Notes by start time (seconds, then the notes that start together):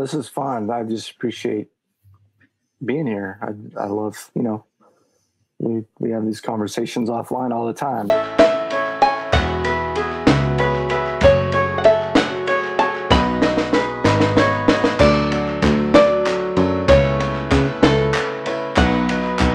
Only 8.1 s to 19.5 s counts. Already playing: A1 A2 A3 D#5
8.10 C#4 E4 A4 E5
8.24 clap
8.39 A2 E3 A3 C#4 E4 A4 E5, snare, clap, ride
8.70 A3 C#4 E4 A4 C#5 E5, ride
8.87 clap
9.01 A3 C#4 E4 A4 C#5 G#5, ride
9.18 clap
9.32 E1 E2 E3 F#3 B3 F#4 G#4 E5 F#5, kick, clap, ride
9.64 B3 F#4 G#4 B4 E5, ride
9.95 F#3 B3 F#4 G#4 E5, ride
10.13 clap
10.27 C#2 E3 F#3 B3 F#4 G#4 E5, snare, clap, ride
10.58 F#3 B3 F#4 G#4 B4 C#5, ride
10.76 clap
10.89 B3 F#4 G#4 B4 E5, ride
11.07 clap
11.21 F#1 F#2 F#3 A3 C#4 F#4 G#4 C#5, kick, clap, ride
11.52 A3 C#4 F#4 G#4 C#5, ride
11.78 F#5
11.84 A3 C#4 F#4 G#4 A4 C#5 E5, ride
12.02 clap
12.15 F#3 A3 C#4 F#4 G#4 C#5 F#5, snare, clap, ride
12.46 A3 C#4 F#4 G#4 C#5, ride
12.64 clap
12.79 A3 C#4 F#4 G#4 C#5 A5, ride
12.96 clap
13.10 B1 B2 D#3 F#3 B3 D#4 F#4 B4 D#5 B5, kick, snare, clap
13.42 F#3 B3 D#4 F#4 B4 D#5, snare
13.57 snare
13.73 F#3 B3 D#4 F#4 G#4 B4, snare
14.04 G#1 B2 D#3 F#3 B3 D#4 F#4 B4 D#5, snare, clap
14.20 snare
14.35 F#3 B3 D#4 F#4 C#5 D#5 F#5, snare
14.40 B4
14.53 clap
14.68 F#3 B3 D#4 F#4 B4 C#5 D#5, snare, clap
14.84 snare
14.99 D2 D3 F#3 A3 D4 F#4 A4 D5, kick, clap, crash
15.17 clap
15.31 F#3 A3 D4 A4 D5, clap, ride
15.48 clap
15.62 D2 F#3 A3 D4 F#4 A4 D5, kick, clap, ride
15.93 D3 F#3 A3 D4 F#4 A4 D5, snare, ride
16.25 F#3 A3 D4 A4 C#5, clap, ride
16.57 F#2 F#3 A3 D4 F#4 A4 C#5, ride
16.88 C#2 C#3 A3 B3 C#4 E4 A4 B4 C#5, kick, clap, ride
17.05 clap
17.19 A3 C#4 E4 B4 C#5, clap, ride
17.36 clap
17.51 C#3 A3 B3 C#4 E4 A4 B4 C#5, kick, clap, ride
17.82 C#2 C#3 A3 B3 C#4 E4 A4 B4 C#5, snare, ride
17.99 clap
18.14 A3 C#4 E4 B4 C#5, clap, ride
18.45 A3 B3 C#4 E4 A4 B4 C#5, ride
18.77 B1 B2 D#3 F#3 B3 D#4 B4 D#5 F#5, kick, clap, ride
18.93 clap
19.09 F#3 B3 D#4 B4 D#5, clap, ride
19.24 clap
19.39 B1 F#3 B3 D#4 B4 D#5, kick, clap, ride